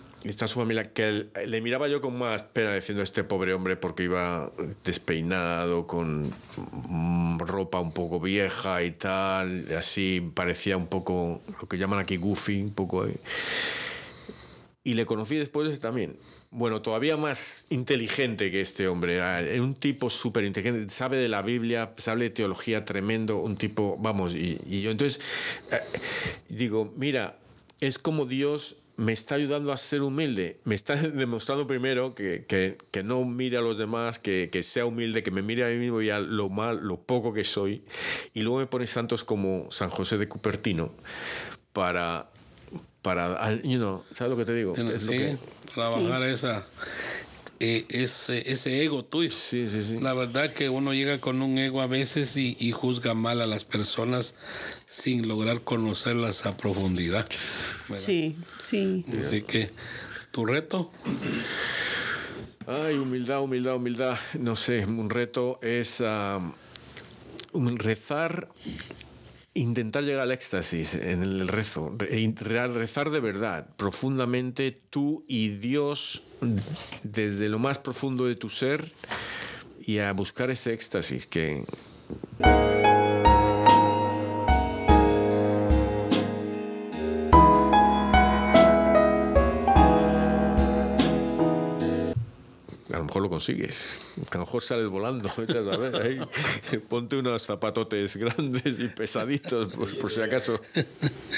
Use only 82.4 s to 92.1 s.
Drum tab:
RD |xxxxxx|xxxxxx|xxxxxx|xxxxxx|
SD |---o--|---o--|---o--|---o--|
BD |o-o--o|o-o---|o-o--o|o-o---|